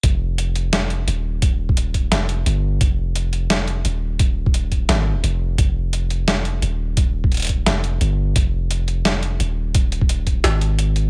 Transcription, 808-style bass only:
X:1
M:4/4
L:1/8
Q:"Swing 16ths" 1/4=173
K:Fm
V:1 name="808-style bass" clef=bass
F,,,6 E,,,2- | E,,,4 F,,,2 G,,,2 | F,,,6 E,,,2- | E,,,4 A,,,2 F,,,2 |
F,,,6 E,,,2- | E,,,4 F,,,2 G,,,2 | F,,,6 E,,,2- | E,,,4 A,,,4 |]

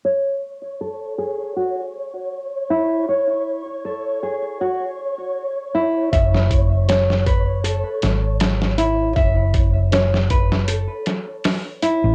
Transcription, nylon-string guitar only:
X:1
M:4/4
L:1/8
Q:"Swing 16ths" 1/4=79
K:F#m
V:1 name="Nylon-string guitar"
c z A G F z2 E | c z A G F z2 E | e z c B A z2 E | e z c B A z2 E |]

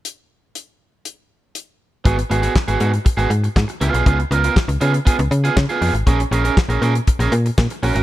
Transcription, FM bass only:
X:1
M:4/4
L:1/16
Q:1/4=120
K:G#dor
V:1 name="FM bass" clef=bass
z16 | G,,,2 G,,,2 z G,,, G,,2 z G,,, G,,2 G,, z C,, B,,, | C,,2 C,,2 z C,, C,2 z C,, C,2 C, z E,, G,,, | A,,,2 A,,,2 z A,,, A,,2 z A,,, A,,2 A,, z A,,, G,,, |]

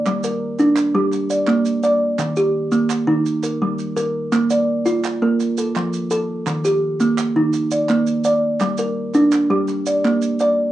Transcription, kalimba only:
X:1
M:12/8
L:1/8
Q:3/8=112
K:Bb
V:1 name="Kalimba"
z B3 z G2 d3 z2 | z G3 z E2 B3 z2 | z d3 z B2 A3 z2 | z G3 z E2 d3 z2 |
z B3 z G2 d3 z2 |]
V:2 name="Kalimba"
G,2 z D2 G, z2 B,2 d2 | E,2 z B,2 E, z2 G,2 B2 | B,2 z F2 B, z2 F,2 A2 | E,2 z B,2 E, z2 B,2 d2 |
G,2 z D2 G, z2 B,2 d2 |]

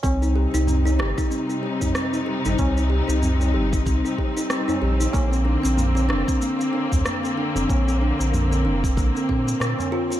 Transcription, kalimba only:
X:1
M:4/4
L:1/16
Q:"Swing 16ths" 1/4=94
K:Cm
V:1 name="Kalimba"
C E G E C E G E C E G E C E G E | C E G E C E G E C E G E C E G E | B, C D C B, C D C B, C D C B, C D C | B, C D C B, C D C B, C C C B C F F |]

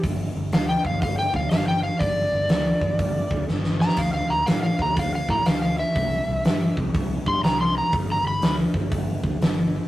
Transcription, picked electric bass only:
X:1
M:4/4
L:1/8
Q:"Swing" 1/4=122
K:Ddor
V:1 name="Picked electric bass" clef=bass
G,,, G,,, D,, G,,, G,,, D,, G,,,2 | G,,, G,,, D,, G,,, G,,, D,, G,,,2 | D,, D,, A,, D,, D,, A,, D,,2 | C,, C,, G,, C,, C,, G,, C,,2 |
G,,, G,,, D,, G,,, G,,, D,, G,,,2 |]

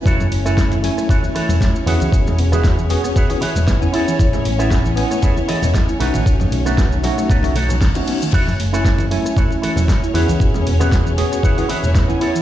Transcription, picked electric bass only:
X:1
M:4/4
L:1/16
Q:"Swing 16ths" 1/4=116
K:E
V:1 name="Picked electric bass" clef=bass
F,,, F,, F,,,4 z4 z E,,, z2 E,, C,, | E,,, E,, E,,,4 z4 z E,,,2 z3 | A,,, A,, A,,,4 z4 z E,,, z2 B,,, A,,, | B,,, F,,, B,,,4 z2 B,,,4 z4 |
F,,, F,, F,,,4 z4 z E,,, z2 E,, C,, | E,,, E,, E,,,4 z4 z E,,,2 z3 |]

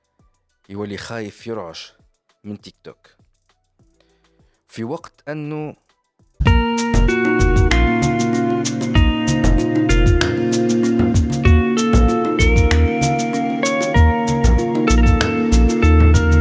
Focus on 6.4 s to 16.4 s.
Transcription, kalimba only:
X:1
M:4/4
L:1/16
Q:"Swing 16ths" 1/4=96
K:Bbm
V:1 name="Kalimba"
B, z3 F E B2 D B, z B, D4 | B, z3 F E B2 D B, z B, D4 | B, z3 F E B2 D B, z B, D4 | B, z3 F E B2 D B, z F E F, B, z |]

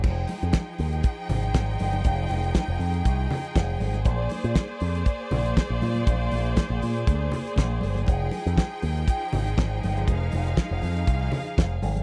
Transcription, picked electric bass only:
X:1
M:4/4
L:1/16
Q:1/4=120
K:Fdor
V:1 name="Picked electric bass" clef=bass
F,,,2 z F,, z2 E,,2 z2 A,,,2 A,,,2 G,,,2 | F,,,2 F,,,2 z F,,, F,,2 C,,2 z2 F,,,2 A,,,2 | B,,,2 z B,, z2 F,,2 z2 B,,,2 z B,,, B,,2 | B,,,2 B,,,2 z B,,, B,,2 D,,2 z2 B,,,2 G,,,2 |
F,,,2 z F,, z2 E,,2 z2 A,,,2 A,,,2 G,,,2 | F,,,2 F,,,2 z F,,, F,,2 C,,2 z2 F,,,2 A,,,2 |]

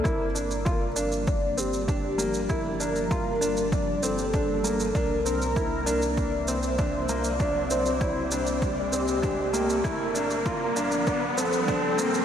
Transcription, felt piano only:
X:1
M:4/4
L:1/8
Q:1/4=98
K:Gdor
V:1 name="Felt piano"
E D F D2 C D B, | E D F D2 C D B, | D C E D2 C D B, | D C E D2 C D B, |
E D F D2 C D B, |]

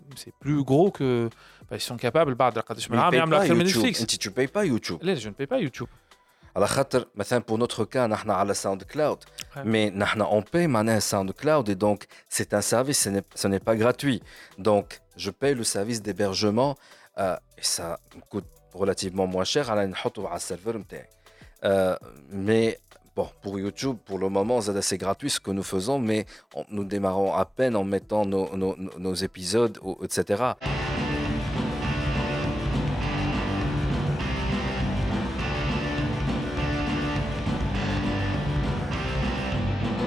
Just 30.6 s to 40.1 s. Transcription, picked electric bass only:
X:1
M:4/4
L:1/8
Q:1/4=203
K:G
V:1 name="Picked electric bass" clef=bass
D,,2 D,, D,, A,,,2 C, D,, | D,,2 D,, D,, A,,,2 C, G,,, | G,,,2 G,,, G,,, D,,2 E,, D,, | C,,2 C,, C,, G,,,2 A,, C,, |
D,,2 D,, D,, A,,,2 C, D,, | D,,2 D,, D,, A,,,2 F,,, G,,, | G,,,2 G,,, G,,, D,,2 E,, D,, | C,,2 C,, C,, G,,,2 A,, _B,,, |]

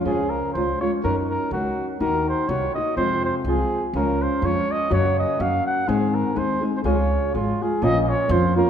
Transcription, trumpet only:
X:1
M:2/4
L:1/16
Q:"Swing" 1/4=124
K:Db
V:1 name="Trumpet"
A2 B2 c2 d2 | B2 B2 G3 z | B2 c2 d2 e2 | c2 c2 A3 z |
B2 c2 d2 e2 | d2 e2 f2 g2 | A2 B2 c2 z c | d4 F2 A2 |
[K:Bbm] e3/2 e/2 d2 c2 B2 |]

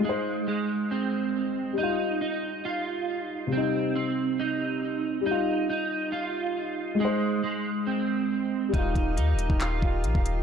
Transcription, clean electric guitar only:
X:1
M:4/4
L:1/8
Q:1/4=138
K:Eb
V:1 name="Clean electric guitar"
A,2 A,2 C4 | E2 E2 F4 | C2 C2 E4 | E2 E2 F4 |
A,2 A,2 C4 | E2 E2 F4 |]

